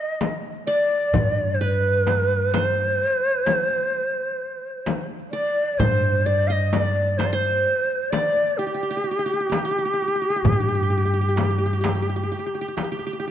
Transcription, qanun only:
Already playing: D#5
0.67 D5
1.61 B4
2.54 C5
5.33 D5
5.80 C5
6.26 D5
6.50 D#5
6.73 D5
7.19 C5
7.33 C5
8.12 D5
8.59 G4
8.67 G4
8.74 G4
8.83 G4
8.91 G4
8.97 G4
9.04 G4
9.11 G4
9.19 G4
9.26 G4
9.34 G4
9.40 G4
9.49 G4
9.57 G4
9.65 G4
9.71 G4
9.78 G4
9.85 G4
9.94 G4
10.02 G4
10.08 G4
10.15 G4
10.22 G4
10.30 G4
10.36 G4
10.44 G4
10.53 G4
10.60 G4
10.68 G4
10.75 G4
10.83 G4
10.90 G4
10.97 G4
11.05 G4
11.14 G4
11.21 G4
11.29 G4
11.36 G4
11.44 G4
11.51 G4
11.58 G4
11.66 G4
11.73 G4
11.81 G4
11.88 G4
11.95 G4
12.02 G4
12.09 G4
12.16 G4
12.23 G4
12.32 G4
12.39 G4
12.46 G4
12.55 G4
12.61 G4
12.68 G4
12.77 G4
12.84 G4
12.92 G4
12.99 G4
13.07 G4
13.13 G4
13.20 G4
13.27 G4

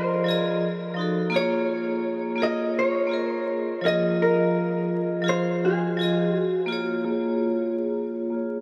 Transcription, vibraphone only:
Already playing: F3 F4 G#4 D5 D#5
0.24 F3 F4
0.28 G#4 D#5
0.94 F3 D#4
0.99 F#4 A4
1.30 A#3 F4
1.34 G#4 C#5
2.36 A#3 F4
2.40 G#4 C#5
3.07 A#3 F4
3.11 G#4 A#4
3.82 F3 F4
3.86 G#4 D#5
5.22 F3 F4
5.26 G#4 F5
5.97 F3 F4
6.01 G#4 D#5
6.66 A#3 F4
6.70 G#4 C#5
7.05 A#3 F4
7.10 G#4 C#5
8.30 A#3 F4
8.34 G#4 C#5

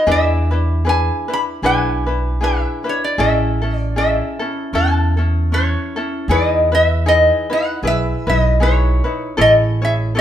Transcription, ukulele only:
0.07 D4 E4 G#4 B4
0.51 D4 E4 B4
0.85 D4 E4 G#4 B4
1.28 D4 E4 B4
1.63 D4 E4 G#4 B4
2.06 D4 E4 B4
2.41 D4 E4 G#4 B4
2.84 D4 E4 B4
3.18 C#4 E4 G#4 A4
3.62 C#4 E4 A4
3.96 C#4 E4 G#4 A4
4.39 C#4 E4 A4
4.73 C#4 E4 A4
5.17 C#4 E4 A4
5.52 C#4 E4 A4
5.96 C#4 E4 A4
6.29 D#4 E4 G#4 B4
6.72 E4 B4
7.06 D#4 E4 G#4 B4
7.50 D#4 E4 B4
7.83 E4 G#4 B4
8.27 D#4 E4 B4
8.60 D#4 E4 G#4 B4
9.04 D#4 E4 B4
9.37 E4 G#4 A4 C#5
9.82 E4 G#4 C#5
10.15 E4 G#4 A4 C#5

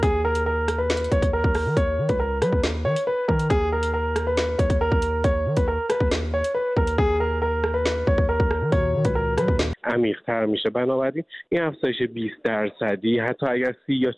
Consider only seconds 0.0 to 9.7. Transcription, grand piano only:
0.03 G#4
0.25 A#4
0.46 A#4
0.78 B4
1.12 C#5
1.33 A#4
1.77 C#5
2.09 B4
2.20 A#4
2.42 B4
2.85 C#5
3.07 B4
3.28 A#4
3.50 G#4
3.72 A#4
3.94 A#4
4.27 B4
4.59 C#5
4.81 A#4
5.24 C#5
5.57 B4
5.68 A#4
5.90 B4
6.33 C#5
6.54 B4
6.77 A#4
6.98 G#4
7.20 A#4
7.42 A#4
7.74 B4
8.08 C#5
8.29 A#4
8.72 C#5
9.05 B4
9.15 A#4
9.38 B4

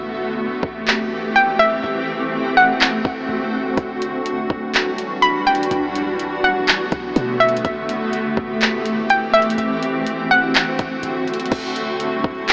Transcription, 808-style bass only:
Already playing: A1
0.63 A1
1.84 D1
3.05 D1
3.29 D1
3.77 E1
4.50 E1
5.71 B1
6.92 B1
7.16 B2
7.65 A1
8.37 A1
9.58 D1
10.79 D1
11.03 D1
11.52 E1
12.24 E1

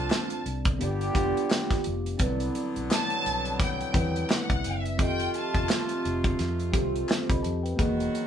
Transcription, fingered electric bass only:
0.46 C2
0.81 G1
1.15 F1
1.71 muted fingered electric bass stroke
1.87 F1
2.20 C2
2.77 B1
3.26 B1
3.95 E2
4.51 C2
4.65 F#1
4.99 F1
5.55 F1
6.05 F1
6.40 F2
6.74 C2
7.11 muted fingered electric bass stroke
7.30 C2
7.45 F2
7.79 E1

